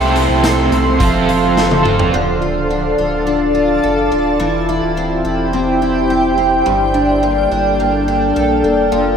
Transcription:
Already playing: sub bass C2, overdriven electric guitar C3 A3 C4 E4 A4, twelve-string acoustic guitar C3 C4 A4, ambient pad A4 C5 E5 C6
0.16 twelve-string acoustic guitar E4, closed hi-hat
0.29 sub bass C2
0.44 twelve-string acoustic guitar A4, snare, closed hi-hat, tambourine
0.72 sub bass C2, twelve-string acoustic guitar E4, closed hi-hat
0.99 sub bass F1, overdriven electric guitar F3 C4 F4, twelve-string acoustic guitar F3, kick, closed hi-hat
1.04 overdriven electric guitar A4
1.29 twelve-string acoustic guitar F4, closed hi-hat
1.57 twelve-string acoustic guitar A4, snare
1.71 high tom
1.83 twelve-string acoustic guitar F4, overdriven electric guitar F4 A4, mid tom
1.89 overdriven electric guitar C4
1.99 floor tom
2.14 sub bass D1, twelve-string acoustic guitar D3, ambient pad F4 A4 D5 A5
2.42 twelve-string acoustic guitar F4
2.70 twelve-string acoustic guitar D4
2.98 sub bass D1, twelve-string acoustic guitar F4
3.27 twelve-string acoustic guitar D4
3.55 twelve-string acoustic guitar F4
3.84 sub bass F1, twelve-string acoustic guitar A4
4.12 sub bass D1, twelve-string acoustic guitar D4
4.40 sub bass E1, twelve-string acoustic guitar E3, ambient pad E4 G4 C5 G5
4.69 twelve-string acoustic guitar E4
4.83 sub bass D1
4.97 twelve-string acoustic guitar C4
5.25 sub bass E1, twelve-string acoustic guitar E4
5.53 twelve-string acoustic guitar C4
5.82 twelve-string acoustic guitar E4
6.10 twelve-string acoustic guitar G4
6.38 twelve-string acoustic guitar C4
6.66 sub bass G1, twelve-string acoustic guitar G2, ambient pad A#3 D4 A4
6.94 twelve-string acoustic guitar D4
7.23 twelve-string acoustic guitar A#3
7.52 sub bass G1, twelve-string acoustic guitar D4
7.80 twelve-string acoustic guitar A#3
8.08 twelve-string acoustic guitar D4
8.36 sub bass A#1, twelve-string acoustic guitar A4
8.64 sub bass E1, twelve-string acoustic guitar A#3
8.92 sub bass F1, twelve-string acoustic guitar F3

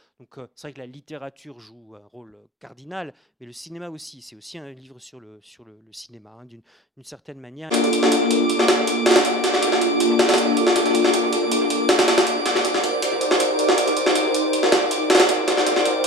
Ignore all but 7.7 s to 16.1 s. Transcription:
Already playing: string machine A#3 D4 F4 G4 A4, synth texture D6
7.74 closed hi-hat
7.84 closed hi-hat
7.93 closed hi-hat
8.03 snare
8.12 closed hi-hat
8.31 closed hi-hat
8.50 closed hi-hat
8.59 snare
8.68 snare, closed hi-hat
8.87 closed hi-hat
9.06 snare, closed hi-hat
9.11 snare, closed hi-hat
9.16 snare, closed hi-hat
9.25 string machine A#3 D4 F4 G4 A4, closed hi-hat
9.44 snare, closed hi-hat
9.54 snare
9.63 closed hi-hat
9.72 snare
9.81 closed hi-hat
10.00 closed hi-hat
10.19 snare, closed hi-hat
10.29 snare, closed hi-hat
10.34 snare, closed hi-hat
10.38 closed hi-hat
10.57 closed hi-hat
10.67 snare
10.76 closed hi-hat
10.86 closed hi-hat
10.95 closed hi-hat
11.05 snare
11.14 closed hi-hat
11.33 closed hi-hat
11.52 closed hi-hat
11.70 closed hi-hat
11.89 snare, closed hi-hat
11.99 snare, closed hi-hat
12.08 snare, closed hi-hat
12.18 snare, closed hi-hat
12.27 string machine D#4 G4 A#4 C5 D5, closed hi-hat
12.46 snare, closed hi-hat
12.55 snare
12.65 closed hi-hat
12.74 snare
12.84 closed hi-hat
13.02 closed hi-hat
13.21 closed hi-hat
13.31 snare
13.40 closed hi-hat
13.59 closed hi-hat
13.69 snare
13.78 closed hi-hat
13.88 closed hi-hat
13.97 closed hi-hat
14.06 snare
14.15 closed hi-hat
14.34 closed hi-hat
14.53 closed hi-hat
14.63 snare
14.72 snare, closed hi-hat
14.91 closed hi-hat
15.10 snare, closed hi-hat
15.15 snare, closed hi-hat
15.20 snare, closed hi-hat
15.29 string machine D#4 G4 A#4 C5 D5, closed hi-hat
15.48 snare, closed hi-hat
15.57 snare
15.67 closed hi-hat
15.76 snare
15.85 closed hi-hat

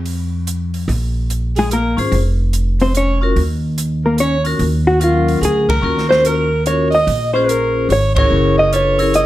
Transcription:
Already playing: upright bass F2
0.06 open hi-hat
0.47 closed hi-hat
0.74 open hi-hat
0.88 upright bass A#1, kick, open hi-hat
1.30 closed hi-hat
1.56 hollow-body jazz guitar G#3 G#4, alto saxophone G#4, open hi-hat
1.71 hollow-body jazz guitar A#3 A#4, alto saxophone A#4, closed hi-hat
1.97 upright bass G#1, vibraphone C#4 F4 G#4 C5, open hi-hat
2.12 upright bass F1, kick, open hi-hat
2.53 closed hi-hat
2.80 hollow-body jazz guitar C4 C5, alto saxophone C5, open hi-hat
2.95 hollow-body jazz guitar C#4 C#5, alto saxophone C#5, closed hi-hat
3.21 vibraphone C#4 F4 F#4 A#4
3.36 upright bass D#2, kick, open hi-hat
3.78 closed hi-hat
4.04 hollow-body jazz guitar A#3 A#4, alto saxophone A#4
4.18 hollow-body jazz guitar C#4 C#5, alto saxophone C#5, closed hi-hat
4.44 vibraphone C#4 F4 F#4 A#4, open hi-hat
4.59 upright bass D#2, kick, open hi-hat
4.87 hollow-body jazz guitar F#4, alto saxophone F#4
5.00 vibraphone F#3 C#4 F4 A#4, hollow-body jazz guitar F4, closed hi-hat
5.04 alto saxophone F4
5.28 open hi-hat
5.41 upright bass D2, alto saxophone G#4, hollow-body jazz guitar G#4, closed hi-hat
5.69 alto saxophone A#4, hollow-body jazz guitar A#4, kick, ride
5.82 upright bass D#2, vibraphone C#4 F4 F#4 A#4
5.98 snare
6.09 alto saxophone C5, hollow-body jazz guitar C5, snare
6.25 alto saxophone A#4, hollow-body jazz guitar A#4, closed hi-hat
6.66 vibraphone C#4 F4 F#4 A#4, alto saxophone C#5, hollow-body jazz guitar C#5, closed hi-hat
6.90 alto saxophone D#5, open hi-hat
6.95 hollow-body jazz guitar D#5
7.07 upright bass A#1, kick, open hi-hat
7.33 vibraphone C#4 F4 G#4 C5, alto saxophone C5, hollow-body jazz guitar C5
7.49 alto saxophone A#4, hollow-body jazz guitar A#4, closed hi-hat
7.89 upright bass G#1, alto saxophone C#5, hollow-body jazz guitar C#5, open hi-hat
8.15 vibraphone C#4 E4 G#4 A#4, alto saxophone C#5, hollow-body jazz guitar C#5, kick, ride
8.30 upright bass F#1
8.58 alto saxophone D#5, hollow-body jazz guitar D#5
8.72 vibraphone D4 F4 A4 B4, alto saxophone C#5, closed hi-hat
8.76 hollow-body jazz guitar C#5
8.98 vibraphone C#4 E4 G#4 A#4, open hi-hat
9.14 alto saxophone D#5, hollow-body jazz guitar D#5, closed hi-hat

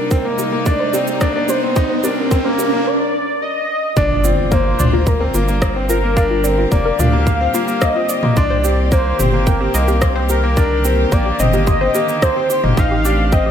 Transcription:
Already playing: analog synth bass C2, string section C3 G3 A#3 D#4, soft synth lead A#4, riser
0.11 grand piano C4, kick, shaker
0.25 grand piano A#3
0.39 analog synth bass G1, synth arpeggio sound G4, mid tom, shaker
0.52 grand piano A#3
0.66 grand piano D4, soft synth lead D5, synth arpeggio sound C6, kick, shaker
0.80 synth arpeggio sound C5
0.93 analog synth bass C2, grand piano C4, synth arpeggio sound G4, shaker
1.07 shaker
1.21 grand piano D4, kick, cross-stick, shaker
1.35 grand piano D4
1.49 synth arpeggio sound G4, soft synth lead C5, shaker
1.63 grand piano C4
1.76 grand piano D#4, synth arpeggio sound C6, kick, shaker
1.90 synth arpeggio sound C5
2.04 grand piano D4, synth arpeggio sound G4, soft synth lead A#4, shaker
2.31 analog synth bass A#1, grand piano C4, synth arpeggio sound C6, kick, shaker
2.45 grand piano A#3, synth arpeggio sound C5
2.59 analog synth bass G1, synth arpeggio sound G4, mid tom, shaker
2.73 grand piano A#3
2.87 soft synth lead D5
3.42 soft synth lead D#5
3.97 analog synth bass G1, string section D3 G3 A#3 F4, grand piano D4, soft synth lead D5, kick, impact, shaker
4.24 grand piano C4, synth arpeggio sound F4, shaker
4.52 grand piano A#3, soft synth lead C5, synth arpeggio sound F5, kick, shaker
4.66 synth arpeggio sound F4
4.79 analog synth bass D2, grand piano D4, synth arpeggio sound D5, mid tom, shaker
4.93 grand piano A#3, synth arpeggio sound F4
5.07 soft synth lead A#4, synth arpeggio sound A#5, kick, shaker
5.20 grand piano C4, synth arpeggio sound A#4
5.34 analog synth bass G1, grand piano A#3, synth arpeggio sound F4, shaker
5.48 grand piano A#3, shaker
5.62 kick, cross-stick, shaker
5.76 grand piano C4
5.89 synth arpeggio sound F4, soft synth lead A#4, shaker
6.04 grand piano A#3
6.17 grand piano D4, string section G4, synth arpeggio sound F5, kick, shaker
6.31 synth arpeggio sound F4
6.44 grand piano C4, synth arpeggio sound D5, shaker
6.58 synth arpeggio sound F4
6.72 analog synth bass F1, grand piano A#3, soft synth lead D5, synth arpeggio sound A#5, kick, shaker
6.86 synth arpeggio sound A#4
6.99 analog synth bass D2, grand piano D4, synth arpeggio sound F4, soft synth lead F5, mid tom, shaker
7.13 grand piano A#3
7.27 kick, shaker
7.41 grand piano C4
7.54 grand piano A#3, synth arpeggio sound F4, shaker
7.68 grand piano A#3, shaker
7.82 soft synth lead D#5, synth arpeggio sound F5, kick, cross-stick, shaker
7.96 grand piano C4, synth arpeggio sound F4
8.09 synth arpeggio sound D5, shaker
8.23 grand piano A#3, synth arpeggio sound F4, mid tom
8.36 analog synth bass C2, string section D#3 C4 G4, grand piano D4, soft synth lead D5, synth arpeggio sound C6, kick, shaker
8.50 synth arpeggio sound C5
8.64 grand piano C4, synth arpeggio sound G4, shaker
8.92 grand piano A#3, soft synth lead C5, kick, shaker
9.19 analog synth bass G1, grand piano C4, synth arpeggio sound G4, mid tom, shaker
9.33 grand piano A#3
9.47 soft synth lead A#4, synth arpeggio sound G5, kick, shaker
9.61 grand piano C4, synth arpeggio sound G4
9.74 analog synth bass C2, grand piano A#3, synth arpeggio sound D#5, shaker
9.88 grand piano A#3, synth arpeggio sound G4, shaker
10.02 synth arpeggio sound C6, kick, cross-stick, shaker
10.16 grand piano C4, synth arpeggio sound C5
10.29 synth arpeggio sound G4, soft synth lead A#4, shaker
10.44 grand piano A#3
10.57 string section D3, grand piano D4, kick, shaker
10.85 grand piano C4, synth arpeggio sound G4, shaker
11.12 analog synth bass A#1, grand piano A#3, soft synth lead D5, synth arpeggio sound G5, kick, shaker
11.26 synth arpeggio sound G4
11.39 analog synth bass G1, grand piano C4, soft synth lead D#5, synth arpeggio sound D#5, mid tom, shaker
11.53 grand piano A#3, synth arpeggio sound G4, shaker
11.67 synth arpeggio sound C6, kick, shaker
11.81 grand piano C4, synth arpeggio sound C5
11.95 grand piano A#3, synth arpeggio sound G4, shaker
12.09 grand piano A#3, shaker
12.22 soft synth lead C5, kick, cross-stick, shaker
12.36 grand piano C4
12.50 synth arpeggio sound G4, shaker
12.63 analog synth bass G1, grand piano A#3, synth arpeggio sound D#5, mid tom
12.77 analog synth bass A1, string section A3 C4, grand piano D#4, soft synth lead F5, kick, shaker
12.91 synth arpeggio sound G4
13.05 grand piano D4, synth arpeggio sound G4, shaker
13.32 grand piano C4, soft synth lead D#5, synth arpeggio sound G5, kick, shaker
13.46 synth arpeggio sound G4

